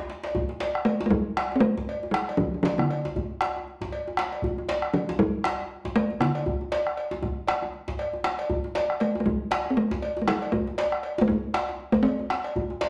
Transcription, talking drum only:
0.85 1.03 A3 medium
1.06 1.12 A3 medium
1.10 1.57 G3 medium
1.56 1.62 C4 medium
1.60 2.13 A3 loud
2.11 2.37 G3 medium
2.37 2.62 F3 medium
2.63 2.70 F3 medium
2.78 3.26 D3 medium
4.94 5.05 F3 medium
5.19 5.97 G3 medium
5.96 6.22 A3 loud
6.20 8.24 D3 medium
9.01 9.20 A3 medium
9.20 9.27 A3 medium
9.26 9.72 G3 medium
9.70 9.78 C4 medium
9.77 10.22 A3 medium
10.22 10.29 A3 medium
10.28 10.51 G3 medium
10.52 11.21 A3 medium
11.21 11.29 A3 medium
11.28 11.94 G3 medium
11.92 12.04 A3 medium
12.03 12.43 C4 medium

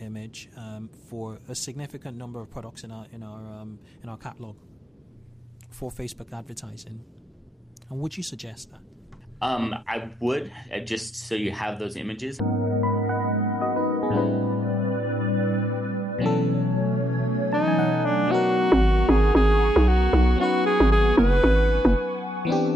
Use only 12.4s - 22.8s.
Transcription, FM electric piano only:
12.40 14.08 G#2 medium
12.40 14.08 F#3 medium
12.40 14.15 A#3 medium
12.40 13.61 B3 medium
12.40 13.58 C#4 medium
12.40 13.59 D#4 medium
12.40 13.60 A#4 medium
12.83 13.07 B5 medium
13.09 13.58 F#5 medium
13.61 13.76 F#4 medium
13.61 14.10 D#5 medium
13.76 14.01 D#4 medium
13.76 14.01 B4 medium
14.03 14.12 B3 medium
14.03 14.27 G#4 medium
14.10 16.16 A2 medium
14.10 16.17 G3 medium
14.10 14.20 B3 medium
14.14 16.18 D4 medium
14.14 16.19 E4 medium
14.14 16.20 B4 medium
14.19 16.21 C4 medium
16.19 18.25 B2 medium
16.19 18.26 F#3 medium
16.19 18.26 C#4 medium
16.23 18.28 E3 medium
16.23 18.27 B3 medium
16.23 18.28 A4 medium
17.53 17.67 A5 medium
17.68 17.78 G#5 medium
17.79 18.27 F#5 medium
18.28 20.34 F#3 medium
18.28 20.35 B3 medium
18.28 20.35 C#4 medium
18.33 20.36 D#4 medium
18.33 20.37 A#4 medium
20.36 22.42 F#3 medium
20.36 22.43 B3 medium
20.36 22.44 C#4 medium
20.41 22.45 D#4 medium
20.41 22.46 B4 medium
22.45 22.75 E3 medium
22.45 22.75 B3 medium
22.45 22.75 C4 medium
22.50 22.75 D4 medium
22.50 22.75 G4 medium

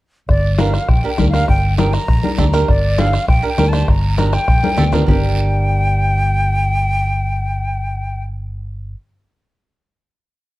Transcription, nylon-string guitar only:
0.58 0.74 D4 medium
0.58 0.75 G4 medium
0.58 0.75 A#4 medium
1.03 1.09 D4 medium
1.03 1.09 G4 soft
1.03 1.09 A#4 medium
1.18 1.24 D4 medium
1.18 1.24 G4 medium
1.18 1.24 A#4 medium
1.33 1.49 D4 medium
1.33 1.49 G4 medium
1.33 1.50 A#4 medium
1.77 1.94 D4 medium
1.77 1.94 G4 medium
1.77 1.94 A#4 medium
2.23 2.28 D4 medium
2.23 2.29 G4 soft
2.23 2.29 A#4 medium
2.38 2.43 D4 medium
2.38 2.44 G4 medium
2.38 2.44 A4 medium
2.53 2.69 D4 medium
2.53 2.69 G4 medium
2.53 2.69 A#4 medium
2.98 3.14 D4 medium
2.98 3.14 G4 medium
2.98 3.14 A4 medium
3.43 3.48 D4 medium
3.43 3.48 G4 medium
3.43 3.49 A#4 medium
3.58 3.63 D4 medium
3.58 3.64 G4 medium
3.58 3.64 A#4 medium
3.72 3.89 D4 medium
3.72 3.89 G4 medium
3.72 3.89 C5 medium
4.17 4.34 D4 medium
4.17 4.34 G4 medium
4.17 4.34 A#4 medium
4.63 4.69 D4 soft
4.63 4.69 G4 medium
4.63 4.69 A#4 medium
4.76 4.83 D4 medium
4.76 4.83 G4 medium
4.76 4.83 A4 medium
4.92 5.05 D4 medium
4.92 5.07 G4 medium
4.92 5.08 A#4 medium
5.07 8.93 D4 medium
5.07 8.94 G4 medium
5.07 8.95 A#4 medium

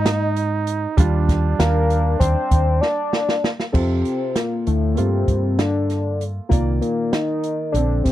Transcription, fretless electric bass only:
0.00 0.85 G#2 loud
0.98 1.53 D#2 loud
1.59 2.14 D#2 medium
2.20 2.34 D#2 medium
2.51 2.79 D#2 medium
3.74 4.02 F2 medium
4.67 4.94 D2 medium
4.98 5.25 G2 medium
5.28 6.39 G2 medium
6.51 6.79 C2 medium
7.74 8.02 A#1 medium
8.06 8.12 A#1 medium

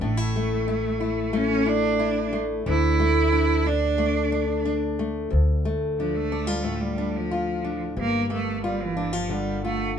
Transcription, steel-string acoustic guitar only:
0.01 2.67 A2 medium
0.01 0.17 D4 medium
0.17 0.67 E4 medium
0.36 1.33 A3 medium
0.68 0.99 E4 medium
1.00 1.65 E4 medium
1.33 2.32 A3 medium
1.66 1.98 E4 medium
1.99 2.62 E4 medium
2.33 2.99 A3 medium
2.66 5.29 D2 medium
2.66 3.31 D4 medium
3.00 3.97 A3 medium
3.32 3.65 D4 medium
3.66 4.31 D4 medium
3.98 4.98 A3 medium
4.32 4.64 D4 medium
4.65 5.28 D4 medium
4.99 5.28 A3 medium
5.30 7.96 D2 medium
5.65 7.94 A3 medium
6.00 6.31 D4 medium
6.32 6.47 D4 medium
6.47 7.30 F4 soft
6.64 7.97 A2 medium
6.98 7.63 D4 medium
7.31 7.94 F4 medium
7.64 7.94 D4 medium
7.97 9.97 G2 medium
8.30 9.98 A#3 medium
8.64 8.96 F4 medium
8.97 9.13 D4 medium
9.13 9.63 F4 medium
9.29 9.98 D3 medium
9.65 9.98 F4 medium

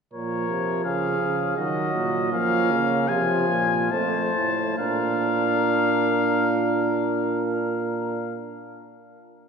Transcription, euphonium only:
0.13 0.47 A#2 medium
0.49 0.84 C3 medium
0.85 1.21 C#3 medium
1.21 1.57 C#3 medium
1.58 1.94 D#3 medium
1.94 2.33 A#2 medium
2.32 2.72 F3 medium
2.71 3.11 C#3 medium
3.10 3.49 C3 medium
3.49 3.93 A#2 medium
3.91 4.34 F2 medium
4.34 4.78 A2 medium
4.79 8.39 A#2 medium

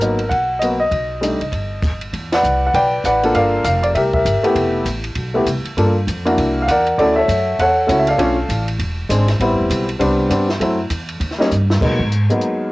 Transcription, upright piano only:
0.00 0.18 F#3 soft
0.00 0.18 A#3 soft
0.00 0.18 B3 soft
0.00 0.18 D#4 medium
0.00 0.31 A#4 medium
0.29 0.58 F#5 medium
0.59 0.78 F#3 soft
0.59 0.79 A#3 soft
0.59 0.64 D#5 medium
0.63 0.79 B3 soft
0.63 0.79 F#4 medium
0.80 1.97 D#5 medium
1.21 1.38 G3 soft
1.21 1.39 A3 soft
1.21 1.39 D4 soft
1.21 1.39 D#4 medium
2.33 2.73 B4 medium
2.33 2.74 D5 medium
2.33 2.65 F#5 medium
2.67 2.73 F#5 medium
2.75 3.05 B4 medium
2.75 3.05 D5 medium
2.75 3.05 G5 loud
3.05 3.33 B4 medium
3.05 3.33 D5 medium
3.05 3.33 F#5 medium
3.23 3.63 A#3 medium
3.23 3.63 D4 medium
3.23 3.63 F4 medium
3.23 3.63 A4 medium
3.35 3.92 A#4 medium
3.35 3.81 D5 medium
3.35 3.63 F5 medium
3.65 3.82 F5 medium
3.83 3.88 D5 medium
3.95 4.14 G4 medium
3.95 4.14 A#4 medium
3.95 4.00 E5 medium
4.14 4.44 G4 medium
4.14 4.54 A#4 soft
4.14 4.42 E5 medium
4.43 4.83 A3 medium
4.43 4.84 B3 medium
4.43 4.84 E4 medium
4.43 4.84 G4 medium
5.34 5.45 A3 medium
5.34 5.45 B3 medium
5.34 5.46 E4 medium
5.34 5.46 G4 medium
5.77 5.93 A#3 medium
5.77 5.94 D4 medium
5.77 5.94 F4 medium
5.77 5.94 A4 medium
6.25 6.65 A#3 medium
6.25 6.65 D4 medium
6.25 6.65 E4 medium
6.25 6.66 F#4 medium
6.62 6.67 F5 medium
6.68 6.97 A#4 medium
6.68 6.97 D5 medium
6.68 6.99 F#5 medium
6.98 7.15 A3 medium
6.98 7.16 C#4 medium
6.98 7.16 E4 medium
6.98 7.55 F#4 medium
6.98 7.16 A4 medium
6.98 7.17 D5 medium
7.16 7.60 A4 medium
7.16 7.60 C#5 medium
7.16 7.59 E5 medium
7.60 8.09 A4 medium
7.60 8.16 C#5 medium
7.60 7.96 F#5 medium
7.87 8.04 A3 medium
7.87 8.05 C#4 medium
7.87 8.05 E4 medium
7.87 8.05 F#4 medium
7.99 8.07 E5 medium
8.09 8.65 A4 medium
8.09 8.65 D5 medium
8.09 8.64 F5 medium
8.18 8.35 A3 medium
8.18 8.35 C#4 medium
8.18 8.35 D4 medium
8.18 8.36 F4 medium
9.09 9.26 G#3 medium
9.09 9.26 C4 medium
9.09 9.26 D4 medium
9.09 9.27 G#4 medium
9.41 9.85 G3 medium
9.41 9.85 B3 medium
9.41 9.85 C4 medium
9.41 9.86 E4 medium
9.99 10.28 G3 medium
9.99 10.28 B3 medium
9.99 10.29 C4 medium
9.99 10.29 D4 medium
10.29 10.46 G3 medium
10.29 10.46 B3 medium
10.29 10.47 C4 medium
10.29 10.47 D4 medium
10.60 10.77 F#3 medium
10.60 10.77 A3 medium
10.60 10.77 C4 medium
10.60 10.77 E4 medium
11.38 11.49 G3 medium
11.38 11.50 A#3 medium
11.38 11.50 C#4 medium
11.38 11.50 D#4 medium
11.81 11.97 F#3 soft
11.81 11.97 G#3 soft
11.81 11.98 A#3 soft
11.81 11.98 B3 soft
11.81 11.98 D#4 medium
12.30 12.69 F#3 soft
12.30 12.69 G#3 soft
12.30 12.69 A#3 soft
12.30 12.70 B3 soft
12.30 12.70 D#4 soft

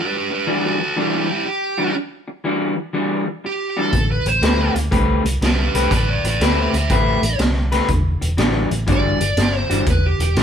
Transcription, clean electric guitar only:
0.30 muted clean electric guitar stroke medium
0.47 0.80 E3 medium
0.47 0.79 G3 medium
0.47 0.79 D4 medium
0.47 0.79 F#4 loud
0.80 muted clean electric guitar stroke soft
0.96 1.29 E3 medium
0.96 1.28 G3 medium
0.96 1.28 D4 medium
0.96 1.27 F#4 medium
1.29 muted clean electric guitar stroke soft
1.45 muted clean electric guitar stroke soft
1.78 1.93 E3 medium
1.78 1.93 G3 medium
1.78 1.94 D4 medium
1.78 1.94 F#4 medium
1.94 muted clean electric guitar stroke soft
2.28 muted clean electric guitar stroke soft
2.44 2.77 E3 medium
2.44 2.76 G3 medium
2.44 2.76 D4 medium
2.44 2.75 F#4 medium
2.76 muted clean electric guitar stroke soft
2.93 3.27 E3 medium
2.93 3.27 G3 medium
2.93 3.27 D4 medium
2.93 3.26 F#4 medium
3.27 muted clean electric guitar stroke soft
3.44 muted clean electric guitar stroke soft
3.77 3.94 E3 medium
3.77 3.93 G3 medium
3.77 3.93 D4 medium
3.77 3.93 F#4 medium
3.93 muted clean electric guitar stroke soft
4.27 muted clean electric guitar stroke soft
4.42 4.75 A3 medium
4.42 4.75 C4 medium
4.42 4.75 G4 medium
4.42 4.74 B4 medium
4.76 muted clean electric guitar stroke soft
4.91 5.25 A3 medium
4.91 5.24 C4 medium
4.91 5.24 G4 medium
4.91 5.24 B4 medium
5.25 muted clean electric guitar stroke soft
5.41 muted clean electric guitar stroke soft
5.75 5.91 A3 medium
5.75 5.92 C4 medium
5.75 5.91 G4 medium
5.75 5.91 B4 medium
5.92 muted clean electric guitar stroke soft
6.25 muted clean electric guitar stroke soft
6.41 6.74 A3 medium
6.41 6.73 C4 medium
6.41 6.73 G4 medium
6.41 6.72 B4 medium
6.74 muted clean electric guitar stroke soft
6.90 7.23 A3 medium
6.90 7.22 C4 medium
6.90 7.22 G4 medium
6.90 7.22 B4 loud
7.23 muted clean electric guitar stroke soft
7.39 muted clean electric guitar stroke soft
7.72 7.88 A3 medium
7.72 7.89 C4 medium
7.72 7.89 G4 medium
7.72 7.89 B4 medium
7.88 muted clean electric guitar stroke soft
8.21 muted clean electric guitar stroke soft
8.37 8.71 E3 medium
8.37 8.70 G3 medium
8.37 8.70 D4 medium
8.37 8.70 F#4 medium
8.71 muted clean electric guitar stroke medium
8.87 9.20 E3 medium
8.87 9.20 G3 medium
8.87 9.20 D4 medium
8.87 9.19 F#4 medium
9.20 muted clean electric guitar stroke soft
9.38 muted clean electric guitar stroke soft
9.70 9.85 E3 medium
9.70 9.86 G3 medium
9.70 9.86 D4 medium
9.70 9.86 F#4 medium
9.86 muted clean electric guitar stroke soft
10.21 muted clean electric guitar stroke soft
10.37 10.42 E3 medium
10.37 10.42 G3 medium
10.37 10.42 D4 medium
10.37 10.42 F#4 medium

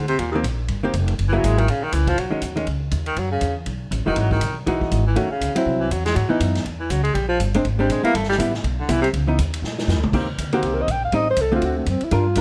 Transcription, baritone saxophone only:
0.08 0.21 C3 loud
0.19 0.31 A#2 medium
0.31 0.38 D#2 medium
1.28 1.39 E3 loud
1.38 1.46 F#3 medium
1.45 1.60 G#3 medium
1.59 1.71 D#3 medium
1.70 1.84 C#3 medium
1.83 1.95 D#3 medium
1.93 2.10 E3 medium
2.08 2.20 F3 loud
2.19 2.58 F#3 medium
3.07 3.21 D#3 medium
3.19 3.31 F#3 medium
3.31 3.55 C#3 medium
4.06 4.20 D#3 medium
4.18 4.31 F#3 medium
4.32 4.54 D#3 medium
5.07 5.19 E3 medium
5.17 5.30 F#3 medium
5.31 5.54 C#3 medium
5.80 5.93 E3 medium
5.91 6.05 F#3 medium
6.05 6.17 G#3 loud
6.15 6.30 F#3 medium
6.29 6.40 E3 medium
6.80 6.92 E3 medium
6.90 7.02 F#3 medium
7.03 7.16 G#3 loud
7.14 7.28 G3 medium
7.29 7.39 F3 loud
7.79 7.93 G3 medium
7.91 8.03 G#3 medium
8.04 8.17 A#3 loud
8.15 8.29 A3 medium
8.29 8.35 G3 loud
8.80 8.92 D3 medium
8.91 9.01 E3 loud
9.02 9.08 C3 loud

